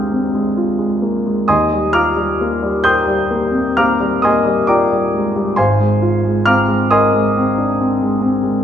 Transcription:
grand piano
Already playing: D#2 G#3 C4 D4 G4 D#5 F5 G#5 A#5 C6 D6 D#6 F6 G6
0.12 C4
0.35 G#3
0.57 F4
0.79 G#3
1.02 A#3
1.27 G#3
1.48 D#2 D#5 G#5 C6 D#6
1.72 G3
1.93 F4 F5 A#5 D6 F6
2.17 G3
2.41 A#3
2.63 G3
2.84 A#4 G5 C6 D#6 G6
3.08 G3
3.31 A#3
3.52 C4
3.77 A#3 F5 A#5 D6 F6
4.00 G3
4.22 A#3 D#5 G#5 C6 D#6
4.45 G3
4.67 F4 D5 G5 A#5 D6
4.92 G3
5.14 G#3
5.36 G3
5.56 G#1 C5 F5 G#5 C6
5.80 G#3
6.02 F4
6.24 G#3
6.46 C4 F5 A#5 D6 F6
6.68 G#3
6.91 A#4 D#5 G#5 C6 D#6
7.12 G#3
7.37 C4
7.58 D4
7.81 C4
8.02 G#3
8.22 C4
8.43 G#3

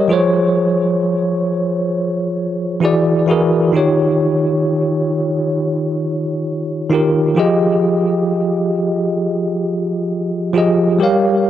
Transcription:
tine electric piano
Already playing: G3 G4 A#4 C#5 D#5
0.08 F3 F4 G#4 C5
0.12 C#5
2.80 E3 E4 F#4 G#4
2.85 D5
3.26 E3 E4 F#4 G#4
3.31 A#4
3.72 D#3 D#4 F4 G4
3.77 C#5
6.90 D#3 D#4 F4 G4
6.94 A#4
7.35 F3 F4 G4 G#4
7.39 D#5
10.53 F3 F4 G4 G#4
10.58 D#5
10.98 G3 G4 A#4 C#5
11.03 F5

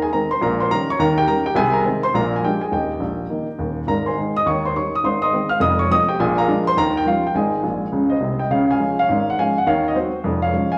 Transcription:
upright piano
0.02 G#4 G#5
0.12 D#3 G#3 C4 A#4 A#5
0.31 C5 C6
0.41 A#1 A#2 A#4 A#5
0.60 C5 C6
0.71 D#3 G3 C#4 A#4 A#5
0.90 C#5 C#6
0.99 D#2 D#3 A#4 A#5
1.18 G4 G5
1.27 D#3 G3 C#4 A#4 A#5
1.46 G4 G5
1.55 C2 C3 G#4 G#5
1.73 A#4 A#5
1.84 D#3 G#3 C4
2.03 C5 C6
2.14 A#1 A#2 A#4 A#5
2.36 G#5
2.44 F3 G#3 D4 G4 G5
2.61 G#4 G#5
2.72 D#1 D#2 G4 D#5 G5
3.00 A#1
3.30 D#3 A#3 D#4
3.59 D#1 D#2
3.87 G#1 G#2 A#4 A#5
4.06 C5 G#5 C6
4.17 D#3 G#3 D#4
4.36 D#5 D#6
4.46 D#2 D#3 C#5 C#6
4.65 C5 C6
4.75 D#3 G3 D#4 C#5 C#6
4.95 D#6
5.04 G#1 G#2 C5 C6
5.22 D#5 C6 D#6
5.33 D#3 G#3 C4
5.49 F5 F6
5.60 F1 F2 D#5 D#6
5.79 C#5 C#6
5.90 F3 A3 C4 D#5 D#6
6.09 G4 G5
6.20 A#1 A#2 G#4 G#5
6.38 A#4 F5 A#5
6.48 F3 G#3 D4
6.67 C5 C6
6.77 D#2 D#3 A#4 A#5
6.97 G5
7.06 F3 G3 C#4 F4 F5
7.27 G5
7.35 G#1 G#2 G#4 D#5 G#5
7.63 A#1 A#2
7.92 C#2 C#3
8.10 C5 D#5
8.20 C2 C3
8.39 D#5 G5
8.50 C#2 C#3 C#5 F5
8.71 F5 G#5
8.80 F3 G#3 C#4
8.99 C#5 F5
9.09 G#1 G#2
9.30 F#5
9.39 F3 G#3 C#4 F5 G#5
9.58 F#5
9.67 D#2 D#3 C#5 F5
9.88 D#5
9.95 F#3 C4 F#4 C5
10.24 F1 F2
10.42 C#5 F5
10.53 F3 G#3 C#4
10.72 F5 G#5

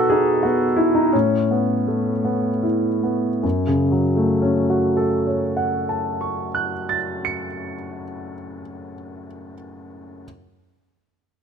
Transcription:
grand piano
Already playing: B2 B3 D#4 F#4 A4 B4
0.10 D#4 G#4
0.43 B3 F#4
0.76 D#4 E4
0.95 D#4
1.13 A2 C#4
1.51 B3
1.88 A3
2.25 B3
2.63 E4
3.03 B3
3.43 F#2
3.67 C#3
3.92 F#3
4.17 A3
4.42 C#4
4.70 F#4
4.97 A4
5.27 C#5
5.57 F#5
5.89 A5
6.21 C#6
6.55 F#6
6.89 A6
7.25 C#7

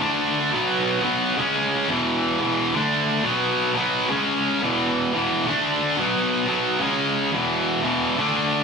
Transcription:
distorted electric guitar
0.00 D3 A3 D4
0.52 B2 F#3 B3
1.02 B2 F#3 B3
1.37 C#3 G#3 C#4
1.88 E2 B2 E3
2.40 E2 B2 E3
2.74 D3 A3 D4
3.23 B2 F#3 B3
3.74 B2 F#3 B3
4.09 C#3 G#3 C#4
4.61 E2 B2 E3
5.13 E2 B2 E3
5.46 D3 A3 D4
5.96 B2 F#3 B3
6.47 B2 F#3 B3
6.80 C#3 G#3 C#4
7.32 E2 B2 E3
7.83 E2 B2 E3
8.18 D3 A3 D4

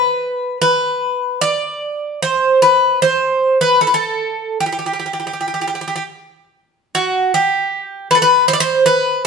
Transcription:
bouzouki
Already playing: B4
0.62 B4
1.41 D5
2.22 C5
2.62 B4
3.02 C5
3.61 B4
3.81 A4
3.87 B4
3.94 A4
4.60 G4
4.66 G4
4.72 G4
4.79 G4
4.86 G4
4.93 G4
4.99 G4
5.06 G4
5.13 G4
5.20 G4
5.27 G4
5.33 G4
5.41 G4
5.48 G4
5.54 G4
5.61 G4
5.68 G4
5.75 G4
5.81 G4
5.88 G4
5.96 G4
6.95 F#4
7.34 G4
8.11 B4
8.15 A4
8.22 B4
8.48 C5
8.53 D5
8.60 C5
8.86 B4

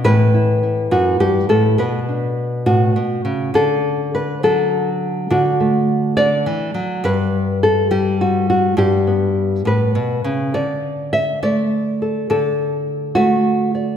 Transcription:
nylon-string guitar
0.04 A2 E3 B3 E4 B4
0.34 E4
0.63 E4
0.91 F#2 F#4
1.20 G2 G4
1.49 A2 A4
1.78 B2 B4
2.09 D4
2.66 A2 F#4
2.96 B2
3.25 C#3
3.54 D3 A4
4.15 B4
4.43 F#3 A4
5.30 D3 F#4
5.60 A3
6.17 D3 D5
6.46 E3
6.74 F#3
7.04 G2 B4
7.63 A4
7.91 G3 G4
8.21 F#4
8.50 F#4
8.77 G2 G4
9.07 B3
9.65 A2 B4
9.95 B2
10.24 C#3
10.54 D3 D5
11.13 E5
11.43 A3 D5
12.02 A4
12.30 D3 A4
13.15 A3 F#4
13.75 D5

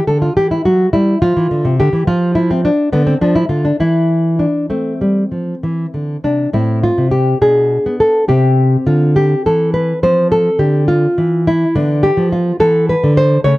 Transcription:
nylon-string guitar
0.07 D3 A4
0.22 F4
0.37 E3 G4
0.51 E4
0.65 F#3 F#4
0.93 G3 E4
1.22 F3 F4
1.37 E3
1.51 D3
1.65 C3
1.80 D3 G4
1.93 E3
2.07 F3 F4
2.35 E4
2.51 C4
2.65 D4
2.93 D3 B3
3.07 C4
3.21 F3 D4
3.35 E4
3.49 D3 F4
3.65 D4
3.80 E3 E4
4.39 D4
4.70 A3 C4
5.01 G3
5.32 F3
5.63 E3
5.94 D3
6.24 C3 D4
6.53 A2 C4 E4
6.83 F4
6.98 C3
7.11 G4
7.42 B2 D4 G#4
7.86 B3
8.00 A4
8.28 C3 C4 G4
8.86 D3 F4
9.16 G4
9.46 E3 A4
9.74 B4
10.03 F3 C4 C5
10.32 A4
10.59 D3 G4
10.88 F4
11.18 E3
11.47 E4
11.75 D3 B3 D4
12.03 G4
12.17 F3
12.32 F4
12.60 E3 B3 A4
12.89 B4
13.04 D3
13.17 C5
13.44 C#3 A3 C#5

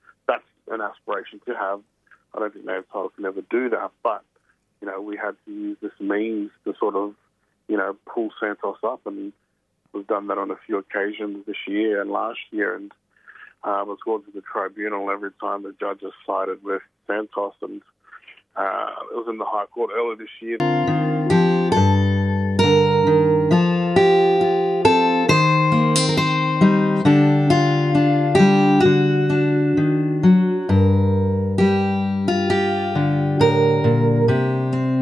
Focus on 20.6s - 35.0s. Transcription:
steel-string acoustic guitar
Already playing: D3 C4 F4 A#4
20.87 D#3
21.30 F3 G4
21.72 A4
21.76 G2
22.59 A#4
22.64 D3
23.07 D#3
23.51 F3 F4 A4
23.96 G4
24.41 F4
24.85 C4 A4
25.28 D#3 C5
25.72 A#3
25.95 C4
26.09 A#4
26.17 C5
26.61 G3 D#4
27.05 D3 D4 G4
27.50 F4
27.95 D4
28.35 G4
28.39 G3
28.80 F#4
28.85 D3
29.30 D4
29.77 D#3
30.23 F#3
30.69 G2 A#4
31.58 G3 G4
32.28 F4
32.50 G4
32.95 D3
33.39 A2 A#4
33.84 A#2
34.28 C3 G4
34.73 C4

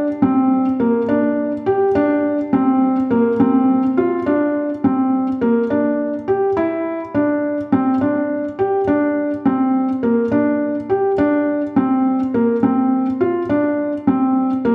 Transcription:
felt piano
0.22 C4
0.80 A#3
1.09 D4
1.66 G4
1.95 D4
2.53 C4
3.11 A#3
3.40 C4
3.97 F4
4.26 D4
4.84 C4
5.41 A#3
5.70 D4
6.28 G4
6.57 E4
7.15 D4
7.72 C4
8.01 D4
8.59 G4
8.88 D4
9.46 C4
10.03 A#3
10.32 D4
10.90 G4
11.18 D4
11.76 C4
12.34 A#3
12.63 C4
13.21 F4
13.49 D4
14.07 C4
14.65 A#3

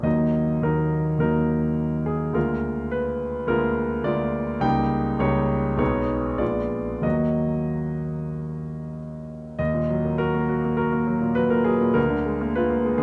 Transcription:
grand piano
0.03 D#2 F#3 A#3 D#4 D#5
0.62 D#2 F#3 A#3 D#4 A#4
1.19 D#2 F#3 A#3 D#4 A#4
2.06 G#4
2.33 D2 G#3 A#3 F4 A#4
2.91 B4
3.47 D2 G#3 A#3 F4 A#4
4.04 D2 G#3 A#3 F4 D5
4.60 C#2 G3 A#3 D#4 G5
5.19 C#2 G3 A#3 D#4 C#5
5.77 B1 G#3 B3 D#4 C#5
6.37 A#1 G#3 B3 F4 D5
7.02 D#2 F#3 A#3 F#4 D#5
9.59 D#2 D#5
9.74 A#2
9.90 F#3
10.05 A#3
10.18 F#4 A#4
10.35 A#3
10.49 F#4
10.64 A#3
10.77 F#4 A#4
10.93 A#3
11.07 F#3
11.21 A#2
11.35 F#3 B4
11.50 A#2 A#4
11.64 F#3 G#4
11.81 A#2
11.94 D2 A#4
12.10 D3
12.26 G#3
12.41 A#3
12.55 F4 B4
12.70 A#3
12.85 G#3
12.98 D3 G#4

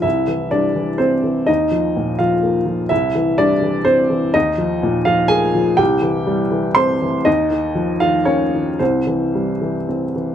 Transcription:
upright piano
0.02 C2 E4 E5
0.28 E3
0.51 G3 D4 D5
0.75 E3
0.98 C4 C5
1.24 E3
1.46 D#2 D#4 D#5
1.71 F3
1.97 A#2
2.19 F3 F4 F5
2.43 A#3
2.66 F3
2.89 C2 E4 E5
3.15 E3
3.38 G3 D4 D5
3.62 E3
3.85 C4 C5
4.10 E3
4.34 D#2 D#4 D#5
4.58 F3
4.83 A#2
5.05 F3 F4 F5
5.28 A#3 G#4 G#5
5.55 F3
5.77 C2 G4 G5
6.02 E3
6.27 G3
6.52 E3
6.75 C4 C5 C6
7.02 E3
7.25 D#2 D#4 D#5
7.51 D#3
7.75 F3
8.00 D#3 F4 F5
8.25 A#3 C#4 C#5
8.54 D#3
8.79 C2 C4 C5
9.07 E3
9.35 G3
9.62 E3
9.89 C4
10.16 E3

